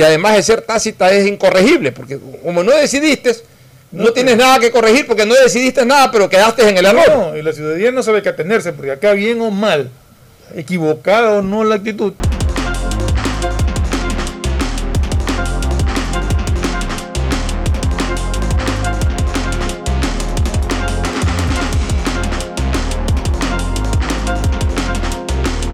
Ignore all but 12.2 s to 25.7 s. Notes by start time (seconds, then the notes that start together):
Already playing: D#1 G#3 C4 F4 C5
12.23 kick, closed hi-hat
12.32 snare, closed hi-hat
12.40 F1, kick, closed hi-hat
12.49 snare
12.57 snare, closed hi-hat
12.66 F4 C5 F5, snare
12.74 closed hi-hat, open hi-hat
12.91 G#1, closed hi-hat
13.00 snare
13.08 kick, closed hi-hat
13.17 snare
13.25 snare, closed hi-hat
13.34 closed hi-hat
13.42 F4 C5 F5, closed hi-hat
13.51 snare
13.59 F1 G4, kick, closed hi-hat
13.68 snare
13.76 F1, kick, closed hi-hat
13.85 snare
13.93 snare, closed hi-hat
14.01 F4 C5 F5, snare
14.10 snare, closed hi-hat
14.18 snare
14.27 closed hi-hat
14.44 C2, snare, closed hi-hat
14.61 D#1, snare, closed hi-hat
14.78 closed hi-hat
14.95 kick, closed hi-hat
15.03 snare, closed hi-hat
15.12 F1, kick, closed hi-hat
15.20 snare
15.29 snare, closed hi-hat
15.37 F4 C5 F5, snare
15.46 closed hi-hat, open hi-hat
15.62 C2, closed hi-hat
15.71 snare
15.79 F1, kick, closed hi-hat
15.88 snare
15.96 snare, closed hi-hat
16.05 closed hi-hat
16.13 G1 F4 C5 F5, closed hi-hat
16.22 snare
16.30 F1 C5, kick, closed hi-hat
16.39 snare
16.47 F1, kick, closed hi-hat
16.56 snare
16.64 snare, closed hi-hat
16.73 F4 C5 F5, snare
16.81 snare, closed hi-hat
16.90 snare
16.98 closed hi-hat
17.15 C2, snare, closed hi-hat
17.32 D#1, snare, closed hi-hat
17.49 closed hi-hat
17.66 kick, closed hi-hat
17.74 snare, closed hi-hat
17.83 F1, kick, closed hi-hat
17.91 snare
18.00 snare, closed hi-hat
18.08 F4 C5 F5, snare
18.17 closed hi-hat, open hi-hat
18.34 G#1, closed hi-hat
18.42 snare
18.51 kick, closed hi-hat
18.59 snare
18.68 snare, closed hi-hat
18.76 closed hi-hat
18.84 F4 C5 F5, closed hi-hat
18.93 snare
19.01 F1 G#4, kick, closed hi-hat
19.10 snare
19.18 F1, kick, closed hi-hat
19.27 snare
19.35 snare, closed hi-hat
19.44 F4 C5 F5, snare
19.52 snare, closed hi-hat
19.61 snare
19.69 closed hi-hat
19.86 C2, snare, closed hi-hat
20.03 D#1, snare, closed hi-hat
20.20 snare, closed hi-hat
20.29 closed hi-hat
20.37 kick, closed hi-hat
20.46 snare, closed hi-hat
20.54 F1, kick, closed hi-hat
20.62 closed hi-hat
20.71 snare, closed hi-hat
20.79 F4 C5 F5, snare
20.88 snare, closed hi-hat, open hi-hat
21.05 snare, closed hi-hat
21.13 snare
21.16 snare
21.22 F2, kick, snare, closed hi-hat
21.27 snare
21.39 snare, closed hi-hat
21.47 kick, snare, closed hi-hat
21.56 D#1 F4 C5 F5, closed hi-hat
21.61 snare
21.64 snare
21.73 F1 A#4, kick, closed hi-hat, crash
21.81 snare
21.90 F1, kick, closed hi-hat
21.98 snare
22.06 snare, closed hi-hat
22.15 F4 C5 F5, snare
22.23 snare, closed hi-hat
22.32 snare
22.40 closed hi-hat
22.57 C2, snare, closed hi-hat
22.74 D#1, snare, closed hi-hat
22.91 closed hi-hat
23.08 kick, closed hi-hat
23.17 snare, closed hi-hat
23.25 F1, kick, closed hi-hat
23.34 snare
23.42 snare, closed hi-hat
23.51 F4 C5 F5, snare
23.59 closed hi-hat, open hi-hat
23.76 G#1, closed hi-hat
23.85 snare
23.93 kick, closed hi-hat
24.02 snare
24.10 snare, closed hi-hat
24.18 closed hi-hat
24.27 F4 C5 F5, closed hi-hat
24.35 snare
24.44 F1, kick, closed hi-hat
24.52 snare
24.61 F1, kick, closed hi-hat
24.69 snare
24.78 snare, closed hi-hat
24.86 F4 C5 F5, snare
24.95 snare, closed hi-hat
25.03 snare
25.12 closed hi-hat
25.29 C2, snare, closed hi-hat
25.46 D#1, snare, closed hi-hat
25.63 closed hi-hat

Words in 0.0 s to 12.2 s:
además de ser tácita es incorregible, porque como no decidiste, no, tienes nada que corregir porque no decidiste nada, pero quedaste en el error. No, y la ciudadanía no sabe qué atenerse, porque acá bien o mal, equivocada o no la actitud,